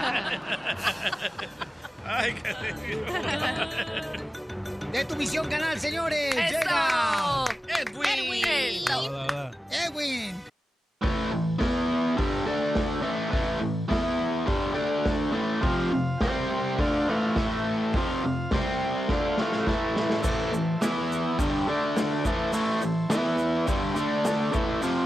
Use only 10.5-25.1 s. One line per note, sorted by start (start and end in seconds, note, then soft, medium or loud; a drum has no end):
11.02 11.31 A2 medium
11.02 11.31 E3 medium
11.02 11.32 A3 loud
11.02 kick loud
11.02 open hi-hat medium
11.32 11.56 A2 medium
11.32 11.55 E3 medium
11.58 12.17 E3 medium
11.58 12.17 B3 loud
11.58 12.17 E4 medium
11.58 kick loud
11.58 snare loud
11.58 open hi-hat medium
12.17 12.46 G2 medium
12.17 12.45 D3 medium
12.17 12.46 G3 loud
12.17 kick loud
12.17 open hi-hat medium
12.46 13.02 D3 medium
12.46 13.02 A3 medium
12.46 13.03 D4 medium
12.75 kick loud
12.75 snare loud
12.75 open hi-hat soft
13.02 13.29 A2 medium
13.02 13.30 E3 medium
13.02 13.31 A3 medium
13.30 13.59 A2 medium
13.30 13.59 E3 medium
13.30 13.61 A3 medium
13.30 kick loud
13.30 open hi-hat medium
13.60 13.85 A2 medium
13.60 13.85 E3 medium
13.89 14.46 E3 medium
13.89 14.47 B3 medium
13.89 14.48 E4 loud
13.89 kick loud
13.89 snare loud
13.89 open hi-hat medium
14.46 14.76 G2 medium
14.46 14.73 D3 loud
14.46 14.75 G3 loud
14.46 kick loud
14.46 open hi-hat soft
14.74 15.32 D3 medium
14.74 15.32 A3 medium
14.74 15.33 D4 medium
15.06 kick loud
15.06 snare loud
15.06 open hi-hat soft
15.32 15.61 A2 medium
15.32 15.62 E3 medium
15.32 15.62 A3 medium
15.61 15.91 F2 medium
15.61 15.91 C3 loud
15.61 15.91 F3 loud
15.61 16.21 F4 medium
15.61 16.20 C5 medium
15.61 16.21 F5 medium
15.61 kick loud
15.61 open hi-hat medium
15.92 16.16 F2 medium
15.92 16.16 C3 medium
16.18 16.78 C3 medium
16.18 16.79 G3 medium
16.18 16.77 G4 medium
16.18 16.79 C5 medium
16.18 16.79 G5 medium
16.18 kick loud
16.18 snare loud
16.18 open hi-hat medium
16.23 16.79 C4 medium
16.79 17.07 D3 medium
16.79 17.07 A3 medium
16.79 17.08 D4 loud
16.79 17.37 F4 medium
16.79 17.38 C5 medium
16.79 17.37 F5 medium
16.79 kick loud
16.79 open hi-hat medium
17.08 17.36 A2 medium
17.08 17.36 E3 medium
17.08 17.37 A3 loud
17.36 17.94 A2 medium
17.36 17.94 E3 medium
17.36 17.94 A3 loud
17.36 17.95 E4 medium
17.36 17.96 E5 medium
17.36 kick loud
17.36 snare loud
17.36 open hi-hat medium
17.41 17.97 A4 medium
17.92 18.23 F2 medium
17.92 18.51 F4 medium
17.92 18.51 C5 medium
17.92 18.53 F5 medium
17.92 kick loud
17.92 open hi-hat medium
17.96 18.23 C3 loud
17.96 18.23 F3 loud
18.24 18.47 F2 medium
18.24 18.47 C3 medium
18.51 19.09 C3 medium
18.51 19.09 G3 medium
18.51 19.10 C4 medium
18.51 19.10 G4 medium
18.51 19.08 C5 medium
18.51 19.10 G5 medium
18.51 kick loud
18.51 snare loud
18.51 open hi-hat medium
19.08 19.37 D3 medium
19.08 19.38 A3 medium
19.08 19.38 D4 loud
19.08 19.66 F4 medium
19.08 19.67 C5 medium
19.08 19.67 F5 medium
19.08 kick loud
19.08 snare medium
19.37 19.65 A2 medium
19.37 19.66 E3 medium
19.37 19.67 A3 loud
19.37 snare medium
19.52 snare medium
19.64 20.22 A2 medium
19.64 20.23 E3 medium
19.64 20.23 E4 medium
19.64 20.20 A4 medium
19.64 20.21 E5 medium
19.64 kick loud
19.64 snare medium
19.68 20.23 A3 medium
19.96 snare medium
20.10 snare medium
20.21 20.51 A2 medium
20.21 20.51 E3 loud
20.21 20.52 A3 loud
20.21 20.80 A4 medium
20.21 20.81 C5 medium
20.21 20.78 E5 medium
20.21 kick loud
20.21 crash loud
20.21 shaker loud
20.53 20.76 A2 medium
20.53 20.76 E3 medium
20.53 shaker medium
20.78 21.37 E4 medium
20.78 21.38 B4 medium
20.78 21.38 E5 medium
20.82 21.39 E3 medium
20.82 21.39 B3 medium
20.82 21.39 E4 medium
20.82 snare loud
20.82 open hi-hat medium
20.82 shaker loud
21.12 shaker medium
21.39 21.67 G2 medium
21.39 21.67 D3 medium
21.39 21.68 G3 loud
21.39 kick loud
21.39 open hi-hat medium
21.39 shaker medium
21.68 22.24 D3 medium
21.68 22.25 A3 medium
21.68 22.26 D4 medium
21.68 22.25 D4 medium
21.68 22.26 A4 medium
21.68 22.27 D5 medium
21.97 snare loud
21.97 open hi-hat medium
21.97 shaker medium
22.25 22.51 A2 medium
22.25 22.53 E3 medium
22.25 22.53 A3 medium
22.25 23.10 E4 medium
22.25 23.12 A4 medium
22.25 23.12 C5 medium
22.25 kick loud
22.25 shaker medium
22.53 22.80 A2 medium
22.53 22.81 E3 loud
22.53 22.82 A3 loud
22.53 open hi-hat medium
22.53 shaker medium
22.81 23.05 A2 medium
22.81 23.05 E3 medium
22.81 shaker medium
23.10 23.67 E3 medium
23.10 23.68 B3 medium
23.10 23.68 E4 medium
23.10 23.69 E4 medium
23.10 23.69 B4 medium
23.10 23.70 E5 medium
23.10 snare loud
23.10 open hi-hat medium
23.10 shaker medium
23.38 shaker medium
23.67 23.96 G2 medium
23.67 23.93 D3 medium
23.67 23.95 G3 medium
23.67 kick loud
23.67 open hi-hat medium
23.67 shaker medium
23.94 24.52 D3 medium
23.94 24.52 A3 medium
23.94 24.54 D4 medium
23.94 shaker medium
23.99 24.56 D4 medium
23.99 24.56 A4 medium
23.99 24.56 D5 medium
24.25 24.53 A5 medium
24.25 snare loud
24.25 open hi-hat soft
24.25 shaker medium
24.52 24.81 A2 medium
24.52 24.82 E3 medium
24.52 24.82 A3 loud
24.52 24.82 E5 medium
24.52 kick loud
24.52 shaker medium
24.81 25.06 F2 loud
24.81 25.06 C3 loud
24.81 25.06 F3 loud
24.81 25.06 C4 medium
24.81 25.06 F4 medium
24.81 open hi-hat medium
24.81 shaker medium
24.86 25.06 C5 medium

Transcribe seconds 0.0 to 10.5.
Ay, qué De tu visión canal, señores. ¡Eso! Llega Edwin. Edwin.